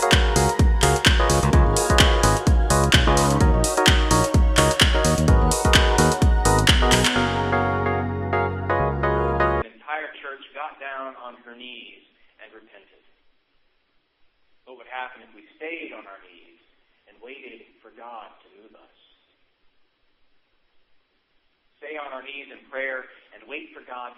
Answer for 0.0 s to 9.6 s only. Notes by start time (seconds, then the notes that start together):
Already playing: F#4 G#4 A#4 A#5
0.02 F#4 G#4 A#4 C#5 F5, closed hi-hat
0.12 kick, clap, closed hi-hat
0.26 G#5
0.36 C#2 F#4 G#4 A#4 C#5 F5, open hi-hat
0.49 closed hi-hat
0.59 kick, closed hi-hat
0.82 C#2 F#4 G#4 A#4 C#5 F5, clap, open hi-hat
0.96 closed hi-hat
1.06 kick, clap, closed hi-hat
1.20 F4 G#4 B4 C#5 D#5
1.30 C#2 D#4, open hi-hat
1.43 C#2 C#5, closed hi-hat
1.53 C#2 F4 G#4 B4 C#5 D#5, kick, closed hi-hat
1.66 G#1
1.76 open hi-hat
1.90 F4 G#4 B4 C#5 D#5, kick, closed hi-hat
1.99 kick, clap, closed hi-hat
2.23 G#1 F4 G#4 B4 C#5 D#5 B5, open hi-hat
2.37 closed hi-hat
2.47 kick, closed hi-hat
2.70 C#2 F4 G#4 B4 C#5 D#5, open hi-hat
2.84 closed hi-hat
2.93 B1, kick, clap, closed hi-hat
3.07 C#2 F4 G#4 B4 C#5 D#5
3.17 open hi-hat
3.31 closed hi-hat
3.41 D#2 D#4 F#4 A#4 C#5 D#5, kick, closed hi-hat
3.54 A#1
3.60 F#5, open hi-hat
3.77 D#4 F#4 A#4 C#5 D#5, closed hi-hat
3.87 kick, clap, closed hi-hat
4.11 A#1 D#4 F#4 A#4 C#5 D#5, open hi-hat
4.24 A#5, closed hi-hat
4.34 kick, closed hi-hat
4.57 C#2 D#4 F#4 A#4 C#5 D#5, clap, open hi-hat
4.71 closed hi-hat
4.81 kick, clap, closed hi-hat
4.95 D#4 F#4 A#4 C#5 D#5
5.05 D#2, open hi-hat
5.18 D#2, closed hi-hat
5.28 G#1 B3 F#4 G#4 A#4 B4 D#5, kick, closed hi-hat
5.41 D#2 G#4
5.51 open hi-hat
5.65 F#4 G#4 A#4 B4 D#5, kick, closed hi-hat
5.74 kick, clap, closed hi-hat
5.98 D#2 F#4 G#4 A#4 B4 D#5, open hi-hat
6.12 closed hi-hat
6.22 kick, closed hi-hat
6.45 G#1 F#4 G#4 A#4 B4 D#5, open hi-hat
6.59 closed hi-hat
6.68 kick, clap, closed hi-hat
6.82 F#4 G#4 A#4 B4 D#5
6.92 B1, clap, open hi-hat
7.05 clap, closed hi-hat
7.16 F#1 F#4 G#4 A#4 C#5 F5 F6
7.30 A#4 F5
7.52 F#4 G#4 A#4 C#5 F5
7.86 F#4 G#4 A#4 C#5 F5
7.90 G#5
8.33 F#4 G#4 A#4 C#5 F5
8.70 F4 G#4 B4 C#5 D#5
8.79 C#2 F4
9.03 F4 G#4 B4 C#5 D#5
9.40 F4 G#4 B4 C#5 D#5